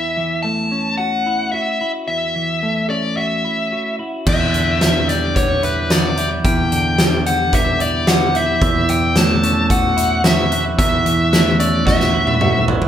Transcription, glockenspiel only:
4.27 4.81 G6 medium
4.81 5.08 A6 soft
5.09 5.36 G6 medium
5.37 5.90 D6 medium
5.91 6.18 D6 medium
6.18 6.44 G6 medium
6.45 6.99 G6 medium
7.26 7.53 G6 medium
7.53 8.06 D6 medium
8.08 8.35 D6 medium
8.34 8.61 G6 medium
8.61 9.16 E6 medium
9.16 9.43 F#6 medium
9.43 9.70 E6 medium
9.70 10.23 C#6 medium
10.24 10.51 C#6 medium
10.52 10.79 F#6 medium
10.78 11.33 E6 medium
11.33 11.60 F#6 medium
11.60 11.87 E6 medium
11.87 12.40 C#6 medium
12.41 12.68 C#6 medium
12.68 12.88 F#6 medium

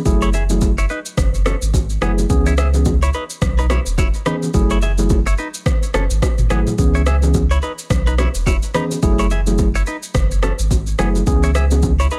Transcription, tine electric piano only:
0.05 0.27 F#3 medium
0.05 0.28 A3 medium
0.05 0.28 E4 medium
0.05 0.28 G#4 loud
0.50 0.70 F#3 medium
0.50 0.70 A3 medium
0.50 0.70 E4 medium
0.50 0.70 G#4 medium
2.02 2.24 F#3 medium
2.02 2.24 A3 medium
2.02 2.24 E4 medium
2.02 2.24 G#4 medium
2.30 2.52 E3 medium
2.30 2.52 B3 medium
2.30 2.52 C#4 medium
2.30 2.52 G#4 loud
2.74 2.94 E3 medium
2.74 2.94 B3 medium
2.74 2.94 C#4 medium
2.74 2.94 G#4 medium
4.26 4.48 E3 medium
4.26 4.48 B3 medium
4.26 4.48 C#4 medium
4.26 4.48 G#4 medium
4.54 4.76 F#3 medium
4.54 4.76 A3 medium
4.54 4.76 E4 medium
4.54 4.76 G#4 loud
4.98 5.18 F#3 medium
4.98 5.18 A3 medium
4.98 5.18 E4 medium
4.98 5.18 G#4 medium
6.50 6.72 F#3 medium
6.50 6.73 A3 medium
6.50 6.73 E4 medium
6.50 6.73 G#4 medium
6.78 7.00 E3 loud
6.78 7.00 B3 medium
6.78 7.01 C#4 medium
6.78 7.01 G#4 loud
7.22 7.42 E3 medium
7.22 7.43 B3 medium
7.22 7.43 C#4 medium
7.22 7.43 G#4 medium
8.74 8.97 E3 medium
8.74 8.97 B3 medium
8.74 8.97 C#4 medium
8.74 8.97 G#4 medium
9.02 9.25 F#3 medium
9.02 9.25 A3 medium
9.02 9.25 E4 medium
9.02 9.25 G#4 loud
9.47 9.67 F#3 medium
9.47 9.67 A3 medium
9.47 9.67 E4 medium
9.47 9.67 G#4 medium
10.99 11.21 F#3 medium
10.99 11.21 A3 medium
10.99 11.21 E4 medium
10.99 11.21 G#4 medium
11.27 11.49 E3 loud
11.27 11.49 B3 medium
11.27 11.49 C#4 medium
11.27 11.49 G#4 loud
11.71 11.91 E3 medium
11.71 11.91 B3 medium
11.71 11.91 C#4 medium
11.71 11.91 G#4 medium

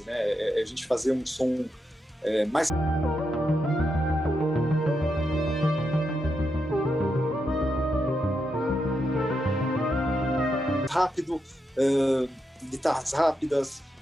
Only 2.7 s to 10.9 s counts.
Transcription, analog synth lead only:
2.70 3.02 G5 loud
3.03 3.19 A#4 medium
3.18 3.63 D5 loud
3.64 3.80 F5 medium
3.79 4.26 G5 loud
4.25 4.42 G4 medium
4.40 4.88 A#4 medium
4.86 5.47 D5 loud
5.47 6.35 D5 medium
6.70 6.86 G4 medium
6.85 7.32 A#4 loud
7.31 7.46 D5 loud
7.46 7.94 D#5 loud
7.92 8.09 D5 loud
8.07 8.53 C5 loud
8.53 8.96 A#4 medium
9.14 9.31 A4 loud
9.30 9.77 C5 loud
9.76 9.92 D#5 loud
9.91 10.36 F5 loud
10.37 10.54 D#5 loud
10.52 10.87 D5 loud

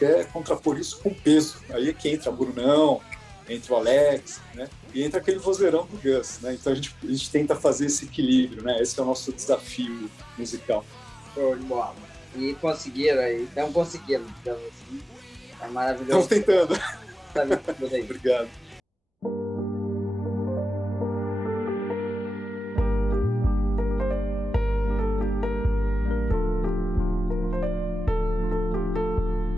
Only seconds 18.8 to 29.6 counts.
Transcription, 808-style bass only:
22.78 23.24 G1 loud
23.22 23.43 A#2 loud
23.44 24.50 G1 loud
24.55 25.61 G1 loud
25.65 26.00 G1 loud
25.98 26.29 A1 loud
26.31 26.94 D1 loud
26.97 28.03 D1 loud
28.07 29.14 D1 loud
29.18 29.58 D1 loud

